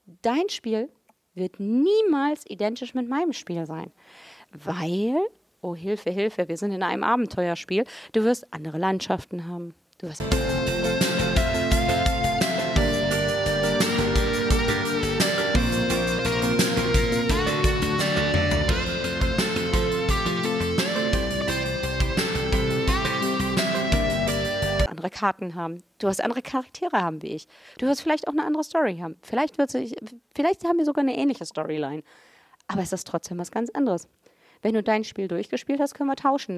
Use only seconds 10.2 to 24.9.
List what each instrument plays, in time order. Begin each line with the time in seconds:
Already playing: analog synth pad C3 A3, fm electric piano A3 C4 E4 G4
10.32 slap bass F1, analog synth pad F3 F4, fm electric piano A3 C4 F4 A4, analog polysynth C4 F4 A4, clean electric guitar F4 A4 C5, lead electric guitar C5, kick, closed hi-hat, shaker
10.49 closed hi-hat, shaker
10.66 slap bass F1, muted clean electric guitar stroke, closed hi-hat, shaker
10.84 fm electric piano A3 C4 F4 A4, clean electric guitar F4 A4 C5, closed hi-hat, shaker
11.01 muted clean electric guitar stroke, snare, closed hi-hat, tambourine, shaker
11.19 slap bass F1, clean electric guitar F4 A4 C5, closed hi-hat, shaker
11.36 slap bass F2, lead electric guitar E5, muted clean electric guitar stroke, kick, closed hi-hat, shaker
11.53 fm electric piano A3 C4 F4 A4, muted clean electric guitar stroke, closed hi-hat, shaker
11.71 lead electric guitar F5, muted clean electric guitar stroke, muted slap bass stroke, kick, closed hi-hat, shaker
11.89 slap bass F2, clean electric guitar F4 A4 C5, closed hi-hat, shaker
12.06 clean electric guitar F4 A4 C5, kick, closed hi-hat, shaker
12.23 slap bass F1, muted clean electric guitar stroke, closed hi-hat, shaker
12.41 lead electric guitar E5, muted clean electric guitar stroke, snare, closed hi-hat, tambourine, shaker
12.58 clean electric guitar F4 A4 C5, closed hi-hat, shaker
12.75 slap bass G1, fm electric piano G2 A#3 D4 G4 A#4, analog synth pad D3 G3 A#3 G4, analog polysynth D4 G4 A#4, clean electric guitar D4 G4 A#4, lead electric guitar D5, kick, open hi-hat
12.93 muted clean electric guitar stroke, closed hi-hat, shaker
13.11 clean electric guitar D4 G4 A#4, closed hi-hat, shaker
13.28 closed hi-hat, shaker
13.46 slap bass G1, muted clean electric guitar stroke, closed hi-hat, shaker
13.63 fm electric piano A#3 D4 G4 A#4, clean electric guitar D4 G4 A#4, closed hi-hat, shaker
13.80 lead electric guitar A#4, snare, closed hi-hat, tambourine, shaker
13.97 slap bass G1, fm electric piano A#3 D4 G4 A#4, clean electric guitar D4 G4 A#4, closed hi-hat, shaker
14.16 slap bass G2, muted clean electric guitar stroke, kick, closed hi-hat, shaker
14.33 muted clean electric guitar stroke, closed hi-hat, shaker
14.50 lead electric guitar A#4, muted slap bass stroke, muted clean electric guitar stroke, kick, closed hi-hat, shaker
14.68 slap bass G2, clean electric guitar D4 G4 A#4, closed hi-hat, shaker
14.85 clean electric guitar D4 G4 A#4, closed hi-hat, shaker
14.98 lead electric guitar A4
15.03 slap bass G1, muted clean electric guitar stroke, closed hi-hat, shaker
15.20 lead electric guitar D5, muted clean electric guitar stroke, snare, closed hi-hat, tambourine, shaker
15.38 clean electric guitar D4 G4 A#4, closed hi-hat, shaker
15.54 slap bass A#1, fm electric piano A#2 A#3 C4 F4 A#4, analog synth pad C3 F3 F4, clean electric guitar C4 F4 A#4, analog polysynth F4 C5, lead electric guitar C5, kick, open hi-hat
15.72 muted clean electric guitar stroke, closed hi-hat, shaker
15.90 slap bass A#1, clean electric guitar C4 F4 A#4, closed hi-hat, shaker
16.07 closed hi-hat, shaker
16.19 lead electric guitar C5
16.24 slap bass A#1, lead electric guitar A#4, muted clean electric guitar stroke, closed hi-hat, shaker
16.42 fm electric piano A#3 C4 F4 A#4, clean electric guitar C4 F4 A#4, closed hi-hat, shaker
16.59 muted clean electric guitar stroke, snare, closed hi-hat, tambourine, shaker
16.77 slap bass A#1, clean electric guitar C4 F4 A#4, closed hi-hat, shaker
16.94 slap bass A#2, muted clean electric guitar stroke, kick, closed hi-hat, shaker
17.11 fm electric piano A#3 C4 F4 A#4, muted clean electric guitar stroke, closed hi-hat, shaker
17.29 slap bass D2, fm electric piano D3 A3 D4 F#4 A4, analog synth pad D3 F#3 A3 F#4, analog polysynth D4 F#4 A4, lead electric guitar F#4, muted clean electric guitar stroke, kick, closed hi-hat, shaker
17.46 slap bass D3, clean electric guitar F#4 A4 D5, closed hi-hat, shaker
17.64 clean electric guitar F#4 A4 D5, kick, closed hi-hat, shaker
17.82 slap bass D2, muted clean electric guitar stroke, closed hi-hat, shaker
17.99 lead electric guitar D5, muted clean electric guitar stroke, muted slap bass stroke, snare, shaker
18.16 slap bass D2, clean electric guitar F#4 A4 D5, shaker
18.34 slap bass D3, clean electric guitar F#4 A4 D5, mid tom
18.51 muted clean electric guitar stroke, floor tom, shaker
18.68 slap bass F2, analog synth pad C3 F3 A3 F4, fm electric piano A3 C4 F4 A4, clean electric guitar F4 A4 C5, lead electric guitar C5, kick, crash
18.86 muted clean electric guitar stroke, closed hi-hat
19.03 slap bass F2, muted clean electric guitar stroke, closed hi-hat
19.21 clean electric guitar F4 A4 C5, kick, closed hi-hat
19.38 lead electric guitar A4, muted clean electric guitar stroke, snare
19.56 slap bass F2, muted clean electric guitar stroke, closed hi-hat
19.73 slap bass F3, fm electric piano A3 C4 F4 A4, clean electric guitar F4 A4 C5, kick, closed hi-hat
19.91 muted clean electric guitar stroke, closed hi-hat
20.08 lead electric guitar G4, muted clean electric guitar stroke, muted slap bass stroke, kick, closed hi-hat
20.26 slap bass F3, muted clean electric guitar stroke, closed hi-hat
20.43 fm electric piano A3 C4 F4 A4, lead electric guitar A4, closed hi-hat
20.60 slap bass F2, muted clean electric guitar stroke, closed hi-hat
20.78 lead electric guitar D5, muted clean electric guitar stroke, snare
20.95 fm electric piano A3 C4 F4 A4, clean electric guitar F4 A4 C5, closed hi-hat
21.13 slap bass C2, fm electric piano C3 G3 C4 E4 G4, analog synth pad E3 G3 C4 G4, clean electric guitar E4 G4 C5, kick, closed hi-hat
21.30 muted clean electric guitar stroke, closed hi-hat
21.42 lead electric guitar D5
21.48 slap bass C2, clean electric guitar E4 G4 C5, lead electric guitar C5, closed hi-hat
21.65 muted clean electric guitar stroke, closed hi-hat
21.83 slap bass C2, muted clean electric guitar stroke, closed hi-hat
22.00 clean electric guitar E4 G4 C5, kick, closed hi-hat
22.17 lead electric guitar A4, muted clean electric guitar stroke, snare
22.35 slap bass C2, muted clean electric guitar stroke, closed hi-hat
22.52 slap bass C3, fm electric piano G3 C4 E4 G4, clean electric guitar E4 G4 C5, kick, closed hi-hat
22.70 muted clean electric guitar stroke, closed hi-hat
22.87 lead electric guitar G4, muted slap bass stroke, muted clean electric guitar stroke, kick, closed hi-hat
23.05 slap bass C3, clean electric guitar E4 G4 C5, closed hi-hat
23.21 fm electric piano G3 C4 E4 G4, clean electric guitar E4 G4 C5, closed hi-hat
23.39 slap bass C2, muted clean electric guitar stroke, closed hi-hat
23.57 lead electric guitar E5, muted clean electric guitar stroke, snare
23.73 fm electric piano G3 C4 E4 G4, clean electric guitar E4 G4 C5, closed hi-hat
23.91 slap bass G1, fm electric piano G2 A#3 D4 G4 A#4, analog synth pad D3 A#3, clean electric guitar G4 A#4 D5, kick, closed hi-hat
24.10 muted clean electric guitar stroke, closed hi-hat
24.27 clean electric guitar G4 A#4 D5, lead electric guitar D5, closed hi-hat
24.45 muted clean electric guitar stroke, closed hi-hat
24.62 slap bass G1, muted clean electric guitar stroke, closed hi-hat
24.79 clean electric guitar G4 A#4 D5, kick, closed hi-hat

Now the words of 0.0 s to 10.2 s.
dein Spiel wird niemals identisch mit meinem Spiel sein. Weil, oh Hilfe, Hilfe, wir sind in einem Abenteuerspiel, du wirst andere Landschaften haben, Du wirst